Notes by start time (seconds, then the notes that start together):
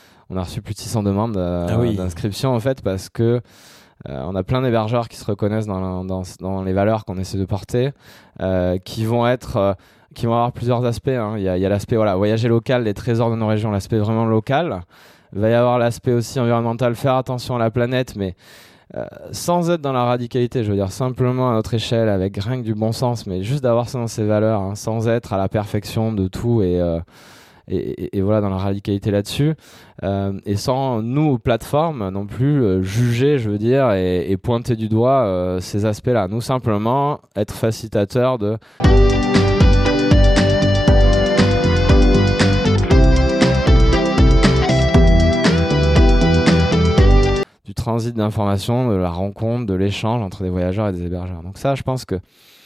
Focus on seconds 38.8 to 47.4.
Already playing: B2 G3 G4
38.84 G1 D3 B3 D4 G4, kick, closed hi-hat
38.97 closed hi-hat
39.10 closed hi-hat
39.23 closed hi-hat
39.35 G1, snare, clap, closed hi-hat
39.48 closed hi-hat
39.60 F#1 B4, kick, closed hi-hat
39.73 closed hi-hat
39.86 B3 D4 G4 B4, closed hi-hat
39.99 closed hi-hat
40.11 G1 D5, kick, closed hi-hat
40.24 closed hi-hat
40.37 G1, snare, clap, closed hi-hat
40.50 closed hi-hat
40.62 G1 D5, closed hi-hat
40.75 closed hi-hat
40.88 G1 F3 B3 D4 F4 G4, kick, closed hi-hat
41.01 closed hi-hat
41.13 closed hi-hat
41.26 closed hi-hat
41.38 G1 B4, snare, clap, closed hi-hat
41.51 closed hi-hat
41.64 F1, closed hi-hat
41.77 closed hi-hat
41.89 B3 D4 G4 B4, kick, closed hi-hat
42.02 closed hi-hat
42.15 G1, closed hi-hat
42.27 closed hi-hat
42.40 G1, snare, clap, closed hi-hat
42.53 closed hi-hat
42.65 G1 A4, closed hi-hat
42.78 closed hi-hat
42.91 C2 E3 G3 C4 E4 G4 C5, kick, closed hi-hat
43.04 closed hi-hat
43.16 closed hi-hat
43.29 closed hi-hat
43.42 C2, snare, clap, closed hi-hat
43.55 closed hi-hat
43.67 B1 A4, kick, closed hi-hat
43.80 closed hi-hat
43.93 C4 E4 G4, closed hi-hat
44.06 closed hi-hat
44.18 C2 A4, kick, closed hi-hat
44.31 closed hi-hat
44.44 C2, snare, clap, closed hi-hat
44.56 closed hi-hat
44.62 F#5
44.69 C2 E5, open hi-hat
44.82 closed hi-hat
44.94 E2 B2 G3 B3 E4 G4, kick, closed hi-hat
45.07 closed hi-hat
45.20 closed hi-hat
45.33 closed hi-hat
45.45 E2 B4, snare, clap, closed hi-hat
45.58 closed hi-hat
45.71 D2, closed hi-hat
45.83 closed hi-hat
45.96 B3 E4 G4 B4, kick, closed hi-hat
46.09 closed hi-hat
46.21 E2, closed hi-hat
46.34 closed hi-hat
46.47 E2, snare, clap, closed hi-hat
46.60 closed hi-hat
46.72 E2 A4, closed hi-hat
46.85 closed hi-hat
46.98 G1 D3 B3 D4 G4, kick, closed hi-hat
47.11 closed hi-hat
47.23 closed hi-hat
47.36 closed hi-hat